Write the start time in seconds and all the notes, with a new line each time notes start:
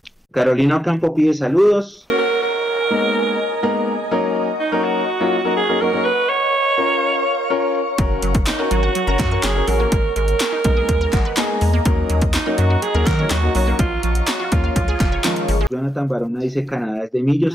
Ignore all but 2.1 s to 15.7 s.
Already playing: A#5, downlifter
2.18 A#4 D#5 G#5
2.42 A#4
2.90 G#3 A#3 B3 D#4 A#4
3.63 G#3 A#3 B3 D#4 A#4
4.11 F#3 A#3 C#4 D#4 A#4 F#5 C#6
4.60 D#4
4.72 F#3 A#3 C#4 D#4 A#4
4.84 F#4
5.20 F#3 A#3 C#4 D#4 F4
5.44 F#3 A#3 C#4 D#4 A#4
5.57 G#4
5.69 F#3 A#3 C#4 D#4 A#4
5.81 F#3 A#3 C#4 D#4 A#4
5.93 F#3 A#3 C#4 D#4 A#4
6.05 A#4 B4 C#5 F5
6.29 C#5
6.77 C#4 F4 A#4
7.50 C#4 F4 A#4
7.98 F#1 F#3 C#4 F#4 A#4 F#5, kick, closed hi-hat
8.22 F#1 F#3, closed hi-hat
8.35 kick, closed hi-hat
8.47 D#4, snare, clap, closed hi-hat
8.59 C#4 F#4 A#4
8.71 G#1 F#3 F#4, closed hi-hat
8.83 F#5
8.95 F#3, closed hi-hat
9.07 F#1 C#4 F#4 A#4 A#5
9.19 F#2 F#3, kick, clap, closed hi-hat
9.31 C#4 F#4 A#4 C#6
9.43 F#1 F#3 G#4, snare, clap, closed hi-hat
9.55 C#4 F#4 A#4
9.68 A1 F#3 C#4 F#4 G#4 A#4, open hi-hat
9.80 A#3 C#4 F#4 A#4
9.92 G#1 G#3 D#5 G#5 A#5, kick, closed hi-hat
10.16 G#1 G#3 A#4, closed hi-hat
10.28 closed hi-hat
10.40 snare, clap, closed hi-hat
10.52 D#4
10.64 B1 G#3 A#3 B3 D#4 A#4, kick, closed hi-hat
10.77 G#4
10.89 D#2 G#3, kick, closed hi-hat
11.01 A#4
11.13 G#1 G#3 F#5, kick, clap, closed hi-hat
11.25 B4
11.37 G#3 A#3 B3 D#4 G#4 G#5, snare, clap, closed hi-hat
11.61 E2 G#3 A#5, open hi-hat
11.73 A#3
11.85 D#2 F#3 A#3 C#4 D#4 A#4 F#5 C#6, kick, closed hi-hat
12.10 D#2 F#3, closed hi-hat
12.21 kick, closed hi-hat
12.34 D#4, snare, clap, closed hi-hat
12.46 F#3 A#3 C#4 D#4 A#4
12.58 F#2 F#3 F#4, closed hi-hat
12.70 F#4
12.82 F#3 G#4, closed hi-hat
12.94 D#2 F#3 A#3 C#4 D#4 A#4
13.07 D#3 F#3 A#4, kick, clap, closed hi-hat
13.19 F#3 A#3 C#4 D#4 A#4 C#5
13.30 D#2 F#3 F#4, snare, clap, closed hi-hat
13.43 F#3 A#3 C#4 D#4 F#4
13.55 B1 F#3 A#3 C#4 D#4 F#4 C#5, open hi-hat
13.67 F#3 A#3 C#4 D#4 A#4
13.79 A#1 F3 F4 C#5 F5, kick, closed hi-hat
14.03 A#1 F3 F4, closed hi-hat
14.15 closed hi-hat
14.27 F#4, snare, clap, closed hi-hat
14.40 F4
14.52 D#2 F3 A#3 C#4 F4, kick, closed hi-hat
14.64 F5
14.76 C#2 F3 F4 G#4 D#5, kick, closed hi-hat
14.88 G#4
15.00 F1 F3, kick, clap, closed hi-hat
15.12 C#5
15.24 D#3 F3 G#3 C#4 F4, snare, clap, closed hi-hat
15.36 closed hi-hat
15.48 G1 F3, open hi-hat
15.61 G#3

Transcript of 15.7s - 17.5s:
Jonathan Barona dice Canadá es de Millos.